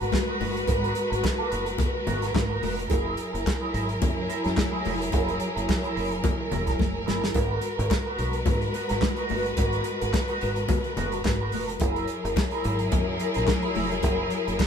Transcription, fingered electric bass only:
0.01 0.11 G#1 medium
0.41 0.63 G1 medium
0.69 0.91 G#1 loud
1.12 1.22 G#1 medium
1.52 1.75 F#1 medium
2.08 2.30 G#1 medium
2.35 2.58 G#1 medium
2.63 2.86 F1 loud
2.91 3.13 F#1 loud
3.34 3.44 F#1 medium
3.74 3.97 G#1 medium
4.02 4.25 F#2 loud
4.46 4.55 F#2 loud
4.86 5.08 F1 loud
5.13 5.36 F#1 loud
5.57 5.66 F#1 medium
5.97 6.19 F#1 medium
6.53 6.75 E1 medium
6.80 7.02 F#1 medium
7.08 7.30 G1 medium
7.36 7.58 G#1 loud
7.79 7.89 G#1 loud
8.19 8.41 B1 medium
8.47 8.69 G#2 loud
8.91 9.00 G#1 medium
9.31 9.53 G1 medium
9.58 9.80 G#1 loud
10.02 10.12 G#1 medium
10.43 10.65 G#1 loud
10.98 11.20 F#1 medium
11.25 11.54 G#1 loud
11.54 11.76 F1 loud
11.81 12.03 F#1 loud
12.25 12.34 F#1 loud
12.65 12.87 G#1 loud
12.92 13.15 F#2 loud
13.36 13.46 A#1 medium
13.76 13.99 F1 medium
14.04 14.26 F#1 loud
14.48 14.58 F#1 medium

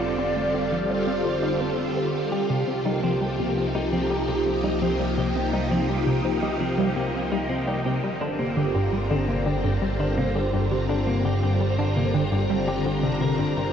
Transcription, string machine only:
0.00 2.32 D3 medium
0.00 2.32 G3 medium
0.00 3.28 C4 medium
0.00 3.43 F4 medium
0.00 4.61 A4 medium
2.32 8.03 C3 medium
2.63 8.03 F3 medium
2.79 10.32 A#3 medium
2.94 9.12 G4 medium
3.45 8.04 D#4 medium
8.04 13.72 D3 medium
8.14 13.72 C4 medium
8.24 13.72 F4 medium
8.36 13.72 G3 medium
8.73 13.72 A#5 medium

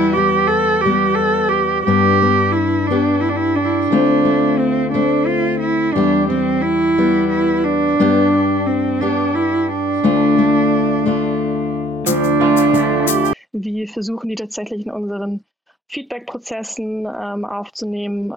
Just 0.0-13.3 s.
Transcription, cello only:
0.00 0.15 E4 medium
0.13 0.49 G4 medium
0.47 0.83 A4 medium
0.81 1.16 G4 medium
1.15 1.50 A4 medium
1.49 1.83 G4 medium
1.83 2.53 G4 medium
2.52 2.88 E4 medium
2.87 3.22 D4 medium
3.20 3.31 E4 medium
3.29 3.37 D4 medium
3.36 3.57 E4 medium
3.55 3.66 D4 medium
3.64 4.59 D4 medium
3.64 3.69 E4 medium
4.58 4.91 C4 medium
4.92 5.28 D4 medium
5.26 5.60 F4 medium
5.60 5.94 E4 medium
5.93 6.28 D4 medium
6.29 6.63 C4 medium
6.61 7.29 E4 medium
7.29 7.66 E4 medium
7.64 8.68 D4 medium
8.66 9.02 C4 medium
9.01 9.36 D4 medium
9.35 9.70 E4 medium
9.69 11.72 D4 medium
12.09 13.10 D4 medium
13.09 13.33 G4 medium

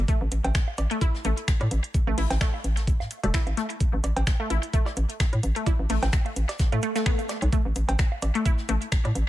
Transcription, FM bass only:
0.21 0.28 A1 loud
0.32 0.40 A1 medium
0.44 0.52 A1 medium
0.78 0.87 A1 medium
1.25 1.33 A1 medium
1.61 1.68 A2 loud
1.71 1.80 A1 loud
2.07 2.14 A1 loud
2.18 2.26 A1 medium
2.30 2.38 A1 loud
2.64 3.02 A1 medium
3.00 3.07 A2 loud
3.24 3.31 E1 loud
3.47 3.54 A1 medium
3.93 4.00 A1 loud
4.04 4.12 A1 medium
4.17 4.24 A1 medium
4.50 4.59 A1 medium
4.97 5.06 A1 medium
5.33 5.40 A2 loud
5.43 5.52 A1 loud
5.79 5.87 A1 loud
5.90 5.99 A1 medium
6.03 6.10 A1 loud
6.36 6.45 A1 medium
6.72 6.79 A2 medium
7.42 7.49 B1 loud
7.65 7.73 A1 loud
7.76 7.85 A1 medium
7.89 7.96 A1 medium
8.22 8.31 A1 medium
8.69 8.78 A1 medium
9.05 9.12 A2 loud
9.15 9.24 A1 loud

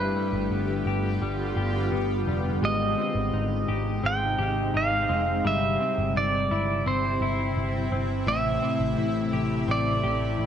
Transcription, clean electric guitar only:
0.00 2.63 G2 loud
0.00 0.87 G4 medium
0.16 1.21 G3 medium
0.52 1.91 B3 medium
0.87 1.56 G4 medium
1.22 2.27 G3 medium
1.57 3.68 G4 medium
1.92 2.69 B3 medium
2.27 2.98 G3 medium
2.63 5.44 G#3 medium
2.98 4.03 C4 medium
3.33 4.73 D#4 medium
3.68 4.38 G4 medium
4.03 5.09 C4 medium
4.38 6.51 G4 medium
4.74 5.52 D#4 medium
5.09 5.80 C4 medium
5.45 8.30 G3 medium
5.81 6.86 C4 medium
6.51 7.21 E4 medium
6.86 7.92 C4 medium
7.22 8.98 E4 medium
7.92 8.62 C4 medium
8.27 10.46 A2 loud
8.62 9.68 C4 medium
8.98 10.38 E4 medium
9.33 10.03 G4 medium
9.68 10.46 C4 medium
10.03 10.46 G4 medium
10.39 10.46 E4 medium

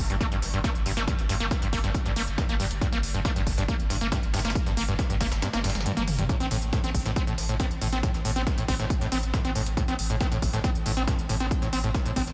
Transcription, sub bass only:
0.10 0.20 G1 medium
0.32 0.42 G1 medium
0.42 0.53 G1 loud
0.53 0.64 G1 medium
0.75 0.85 G1 medium
0.86 0.96 G1 loud
0.97 1.07 G1 medium
1.19 1.29 G1 medium
1.29 1.40 G1 loud
1.40 1.51 G1 medium
1.62 1.72 G1 medium
1.73 1.83 G1 loud
1.84 1.94 G1 medium
2.06 2.16 G1 medium
2.16 2.27 G1 loud
2.27 2.38 G1 medium
2.49 2.59 G1 medium
2.60 2.70 G1 loud
2.71 2.81 G1 medium
2.92 3.03 G1 medium
3.03 3.14 G1 loud
3.14 3.25 G1 medium
3.36 3.46 G1 medium
3.47 3.57 G1 loud
3.58 3.68 G1 medium
3.79 3.90 G1 medium
3.90 4.01 G1 loud
4.01 4.12 G1 medium
4.23 4.33 G1 medium
4.34 4.44 G1 loud
4.45 4.55 G1 medium
4.66 4.76 G1 medium
4.77 4.88 G1 loud
4.88 4.99 G1 medium
5.10 5.20 G1 medium
5.21 5.31 G1 loud
5.32 5.42 G1 medium
5.53 5.63 G1 medium
5.64 5.75 G1 loud
5.75 5.86 G1 medium
5.97 6.07 G1 medium
6.08 6.18 G1 loud
6.19 6.29 G1 medium
6.40 6.50 A1 medium
6.51 6.62 A1 loud
6.62 6.73 A1 medium
6.84 6.94 A1 medium
6.94 7.05 A1 loud
7.06 7.16 A1 medium
7.27 7.37 A1 medium
7.38 7.48 A1 loud
7.49 7.59 A1 medium
7.71 7.81 A1 medium
7.81 7.92 A1 loud
7.93 8.03 A1 medium
8.14 8.24 A1 medium
8.25 8.35 A1 loud
8.36 8.46 A1 medium
8.58 8.68 A1 medium
8.68 8.79 A1 loud
8.79 8.90 A1 medium
9.01 9.11 A1 medium
9.12 9.22 A1 loud
9.23 9.33 A1 medium
9.45 9.55 A1 medium
9.55 9.66 A1 loud
9.66 9.77 A1 medium
9.88 9.98 A1 medium
9.99 10.09 A1 loud
10.10 10.20 A1 medium
10.32 10.42 A1 medium
10.42 10.53 A1 loud
10.53 10.64 A1 medium
10.75 10.85 A1 medium
10.86 10.96 A1 loud
10.97 11.07 A1 medium
11.19 11.29 A1 medium
11.29 11.40 A1 loud
11.40 11.51 A1 medium
11.62 11.72 A1 medium
11.73 11.83 A1 loud
11.84 11.94 A1 medium
12.06 12.16 A1 medium
12.16 12.27 A1 loud
12.27 12.33 A1 medium

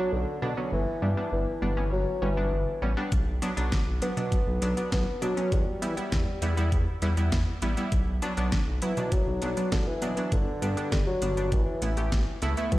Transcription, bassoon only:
0.00 0.14 F#3 loud
0.12 0.42 D3 medium
0.42 0.70 D3 medium
0.72 1.28 E3 loud
1.33 1.88 E3 medium
1.92 2.24 F#3 loud
2.22 2.82 E3 medium
4.02 4.88 B3 loud
4.92 5.24 B3 loud
5.22 5.54 F#3 medium
5.52 7.32 G3 loud
8.82 9.14 E3 medium
9.12 9.72 F#3 loud
9.72 9.89 D3 medium
9.87 10.34 E3 loud
10.32 10.94 D3 loud
10.92 11.06 G3 loud
11.07 11.49 F#3 loud
11.52 12.38 E3 medium
12.72 12.78 E3 medium

